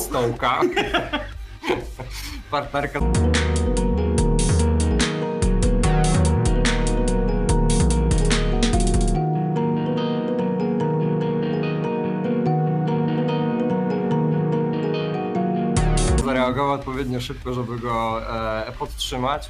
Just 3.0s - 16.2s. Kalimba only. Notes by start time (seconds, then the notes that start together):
Already playing: A#4 A#5
3.24 B3 B4
3.35 A#4 A#5
3.66 B3 B4
3.77 A#4 A#5
3.98 G#4 G#5
4.18 A#4 A#5
4.59 A#4 A#5
4.91 G#4 G#5
5.22 A#4 A#5
5.62 B3 B4
5.84 F#4 F#5
6.25 A#4 A#5
6.56 B3 B4
6.66 A#4 A#5
6.97 B3 B4
7.08 A#4 A#5
7.28 G#4 G#5
7.49 A#4 A#5
7.90 A#4 A#5
8.21 G#4 G#5
8.52 F#4 F#5
8.73 F4 F5
9.15 F#4 F#5
9.56 A#4 A#5
9.86 B3 B4
9.97 A#4 A#5
10.28 B3 B4
10.39 A#4 A#5
10.60 G#4 G#5
10.80 A#4 A#5
11.21 A#4 A#5
11.53 G#4 G#5
11.84 A#4 A#5
12.24 B3 B4
12.46 F#4 F#5
12.88 A#4 A#5
13.18 B3 B4
13.28 A#4 A#5
13.60 B3 B4
13.70 A#4 A#5
13.90 G#4 G#5
14.11 A#4 A#5
14.52 A#4 A#5
14.83 G#4 G#5
15.14 F#4 F#5
15.35 F4 F5
15.77 F#4 F#5
16.18 A#4